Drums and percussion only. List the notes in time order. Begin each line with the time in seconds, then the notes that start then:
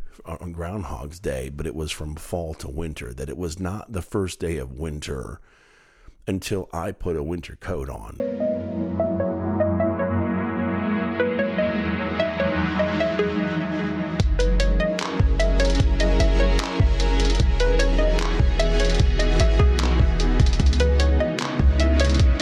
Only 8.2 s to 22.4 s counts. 14.20 kick, closed hi-hat
14.40 closed hi-hat
14.60 closed hi-hat
15.00 clap, closed hi-hat
15.20 kick
15.40 closed hi-hat
15.60 closed hi-hat
15.65 closed hi-hat
15.70 closed hi-hat
15.75 closed hi-hat
15.80 kick, closed hi-hat
16.00 closed hi-hat
16.20 closed hi-hat
16.60 clap, closed hi-hat
16.80 kick
17.00 closed hi-hat
17.20 closed hi-hat
17.25 closed hi-hat
17.30 closed hi-hat
17.35 closed hi-hat
17.40 kick, closed hi-hat
17.60 closed hi-hat
17.80 closed hi-hat
18.20 clap, closed hi-hat
18.40 kick
18.60 closed hi-hat
18.80 closed hi-hat
18.85 closed hi-hat
18.90 closed hi-hat
18.95 closed hi-hat
19.00 kick, closed hi-hat
19.20 closed hi-hat
19.40 closed hi-hat
19.60 kick
19.80 clap, closed hi-hat
20.00 kick
20.20 closed hi-hat
20.40 kick, closed hi-hat
20.46 closed hi-hat
20.53 closed hi-hat
20.60 kick, closed hi-hat
20.66 closed hi-hat
20.73 closed hi-hat
20.80 closed hi-hat
21.00 closed hi-hat
21.39 clap, closed hi-hat
21.59 kick
21.80 closed hi-hat
22.00 closed hi-hat
22.05 closed hi-hat
22.10 closed hi-hat
22.14 closed hi-hat
22.20 kick, closed hi-hat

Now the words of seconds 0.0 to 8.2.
on Groundhog's Day, but it was from fall to winter. That it was not the first day of winter until I put a winter coat on.